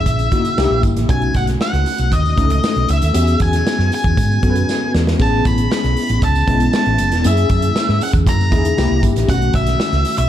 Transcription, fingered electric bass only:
0, 0, Header, 1, 2, 480
1, 0, Start_track
1, 0, Tempo, 511945
1, 1026, Time_signature, 4, 2, 24, 8
1, 9646, End_track
2, 0, Start_track
2, 0, Title_t, "Fingered electric bass"
2, 0, Program_c, 0, 33
2, 56, Note_on_c, 0, 34, 83
2, 247, Note_off_c, 0, 34, 0
2, 542, Note_on_c, 0, 36, 95
2, 637, Note_off_c, 0, 36, 0
2, 661, Note_on_c, 0, 34, 95
2, 757, Note_off_c, 0, 34, 0
2, 782, Note_on_c, 0, 31, 78
2, 877, Note_off_c, 0, 31, 0
2, 902, Note_on_c, 0, 33, 86
2, 997, Note_off_c, 0, 33, 0
2, 1025, Note_on_c, 0, 35, 105
2, 1214, Note_off_c, 0, 35, 0
2, 1264, Note_on_c, 0, 35, 89
2, 1454, Note_off_c, 0, 35, 0
2, 1624, Note_on_c, 0, 37, 93
2, 1719, Note_off_c, 0, 37, 0
2, 1868, Note_on_c, 0, 35, 84
2, 1962, Note_off_c, 0, 35, 0
2, 1985, Note_on_c, 0, 39, 89
2, 2175, Note_off_c, 0, 39, 0
2, 2229, Note_on_c, 0, 37, 86
2, 2418, Note_off_c, 0, 37, 0
2, 2590, Note_on_c, 0, 35, 85
2, 2685, Note_off_c, 0, 35, 0
2, 2711, Note_on_c, 0, 37, 89
2, 2805, Note_off_c, 0, 37, 0
2, 2836, Note_on_c, 0, 39, 90
2, 2928, Note_off_c, 0, 39, 0
2, 2951, Note_on_c, 0, 40, 99
2, 3140, Note_off_c, 0, 40, 0
2, 3191, Note_on_c, 0, 40, 90
2, 3380, Note_off_c, 0, 40, 0
2, 3550, Note_on_c, 0, 42, 92
2, 3645, Note_off_c, 0, 42, 0
2, 3791, Note_on_c, 0, 40, 86
2, 3886, Note_off_c, 0, 40, 0
2, 3913, Note_on_c, 0, 44, 91
2, 4102, Note_off_c, 0, 44, 0
2, 4154, Note_on_c, 0, 42, 82
2, 4342, Note_off_c, 0, 42, 0
2, 4637, Note_on_c, 0, 40, 82
2, 4824, Note_off_c, 0, 40, 0
2, 4872, Note_on_c, 0, 33, 101
2, 5061, Note_off_c, 0, 33, 0
2, 5113, Note_on_c, 0, 33, 83
2, 5302, Note_off_c, 0, 33, 0
2, 5477, Note_on_c, 0, 35, 83
2, 5570, Note_off_c, 0, 35, 0
2, 5717, Note_on_c, 0, 33, 81
2, 5810, Note_off_c, 0, 33, 0
2, 5834, Note_on_c, 0, 37, 88
2, 6022, Note_off_c, 0, 37, 0
2, 6071, Note_on_c, 0, 35, 89
2, 6260, Note_off_c, 0, 35, 0
2, 6439, Note_on_c, 0, 33, 77
2, 6531, Note_off_c, 0, 33, 0
2, 6561, Note_on_c, 0, 30, 96
2, 6677, Note_off_c, 0, 30, 0
2, 6677, Note_on_c, 0, 28, 85
2, 6769, Note_off_c, 0, 28, 0
2, 6799, Note_on_c, 0, 42, 98
2, 6984, Note_off_c, 0, 42, 0
2, 7031, Note_on_c, 0, 42, 85
2, 7219, Note_off_c, 0, 42, 0
2, 7396, Note_on_c, 0, 44, 84
2, 7488, Note_off_c, 0, 44, 0
2, 7630, Note_on_c, 0, 40, 84
2, 7750, Note_off_c, 0, 40, 0
2, 7750, Note_on_c, 0, 42, 100
2, 7990, Note_off_c, 0, 42, 0
2, 7990, Note_on_c, 0, 40, 85
2, 8177, Note_off_c, 0, 40, 0
2, 8230, Note_on_c, 0, 36, 95
2, 8323, Note_off_c, 0, 36, 0
2, 8351, Note_on_c, 0, 36, 85
2, 8443, Note_off_c, 0, 36, 0
2, 8467, Note_on_c, 0, 31, 84
2, 8561, Note_off_c, 0, 31, 0
2, 8589, Note_on_c, 0, 33, 78
2, 8682, Note_off_c, 0, 33, 0
2, 8705, Note_on_c, 0, 35, 104
2, 8893, Note_off_c, 0, 35, 0
2, 8945, Note_on_c, 0, 35, 92
2, 9132, Note_off_c, 0, 35, 0
2, 9307, Note_on_c, 0, 37, 97
2, 9399, Note_off_c, 0, 37, 0
2, 9547, Note_on_c, 0, 35, 85
2, 9639, Note_off_c, 0, 35, 0
2, 9646, End_track
0, 0, End_of_file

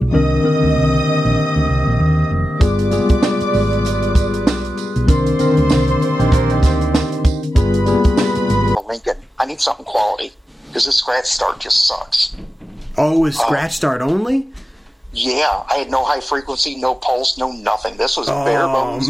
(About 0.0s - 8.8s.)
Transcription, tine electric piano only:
0, 0, Header, 1, 2, 480
1, 0, Start_track
1, 0, Key_signature, -3, "minor"
1, 0, Tempo, 619195
1, 109, Time_signature, 4, 2, 24, 8
1, 6784, End_track
2, 0, Start_track
2, 0, Title_t, "Tine electric piano"
2, 0, Program_c, 0, 4
2, 0, Control_c, 0, 64, 127
2, 95, Note_on_c, 0, 51, 78
2, 99, Note_on_c, 0, 60, 73
2, 105, Note_on_c, 0, 62, 76
2, 111, Note_on_c, 0, 70, 90
2, 120, Control_c, 0, 64, 0
2, 261, Control_c, 0, 64, 127
2, 290, Note_off_c, 0, 51, 0
2, 292, Note_off_c, 0, 60, 0
2, 295, Note_off_c, 0, 62, 0
2, 298, Note_off_c, 0, 70, 0
2, 335, Note_on_c, 0, 51, 83
2, 340, Note_on_c, 0, 60, 76
2, 345, Note_on_c, 0, 50, 71
2, 351, Note_on_c, 0, 70, 84
2, 1056, Note_off_c, 0, 51, 0
2, 1058, Note_off_c, 0, 60, 0
2, 1061, Note_off_c, 0, 50, 0
2, 1063, Note_off_c, 0, 70, 0
2, 2013, Note_on_c, 0, 55, 79
2, 2022, Note_on_c, 0, 59, 75
2, 2025, Note_on_c, 0, 65, 69
2, 2032, Note_on_c, 0, 68, 82
2, 2033, Control_c, 0, 64, 0
2, 2168, Control_c, 0, 64, 127
2, 2207, Note_off_c, 0, 55, 0
2, 2211, Note_off_c, 0, 59, 0
2, 2213, Note_off_c, 0, 65, 0
2, 2216, Note_off_c, 0, 68, 0
2, 2251, Note_on_c, 0, 55, 80
2, 2257, Note_on_c, 0, 56, 60
2, 2264, Note_on_c, 0, 65, 72
2, 2270, Note_on_c, 0, 68, 88
2, 2308, Note_on_c, 0, 59, 73
2, 2319, Note_off_c, 0, 56, 0
2, 2973, Note_off_c, 0, 55, 0
2, 2979, Note_off_c, 0, 65, 0
2, 2982, Note_off_c, 0, 68, 0
2, 3001, Note_off_c, 0, 59, 0
2, 3931, Note_on_c, 0, 51, 77
2, 3936, Note_on_c, 0, 60, 77
2, 3942, Note_on_c, 0, 62, 71
2, 3949, Note_on_c, 0, 70, 91
2, 3952, Control_c, 0, 64, 0
2, 4098, Control_c, 0, 64, 127
2, 4126, Note_off_c, 0, 51, 0
2, 4128, Note_off_c, 0, 60, 0
2, 4131, Note_off_c, 0, 62, 0
2, 4135, Note_off_c, 0, 70, 0
2, 4173, Note_on_c, 0, 50, 64
2, 4179, Note_on_c, 0, 60, 76
2, 4185, Note_on_c, 0, 62, 71
2, 4190, Note_on_c, 0, 70, 89
2, 4223, Note_on_c, 0, 51, 77
2, 4237, Note_off_c, 0, 50, 0
2, 4897, Note_off_c, 0, 60, 0
2, 4900, Note_off_c, 0, 62, 0
2, 4903, Note_off_c, 0, 70, 0
2, 4919, Note_off_c, 0, 51, 0
2, 5854, Note_on_c, 0, 55, 81
2, 5860, Note_on_c, 0, 59, 77
2, 5865, Note_on_c, 0, 65, 69
2, 5871, Note_on_c, 0, 68, 90
2, 5874, Control_c, 0, 64, 0
2, 6007, Control_c, 0, 64, 127
2, 6048, Note_off_c, 0, 55, 0
2, 6051, Note_off_c, 0, 59, 0
2, 6053, Note_off_c, 0, 65, 0
2, 6057, Note_off_c, 0, 68, 0
2, 6092, Note_on_c, 0, 55, 88
2, 6097, Note_on_c, 0, 58, 62
2, 6103, Note_on_c, 0, 65, 75
2, 6109, Note_on_c, 0, 68, 86
2, 6148, Note_on_c, 0, 59, 75
2, 6160, Note_off_c, 0, 58, 0
2, 6784, Note_off_c, 0, 55, 0
2, 6784, Note_off_c, 0, 59, 0
2, 6784, Note_off_c, 0, 65, 0
2, 6784, Note_off_c, 0, 68, 0
2, 6784, End_track
0, 0, End_of_file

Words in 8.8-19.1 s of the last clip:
a Lincoln. I need something quality because this scratch start just sucks. Oh, with uh, scratch start only. Yeah, I had no high frequency, no pulse, no nothing. This was bare Oh, bones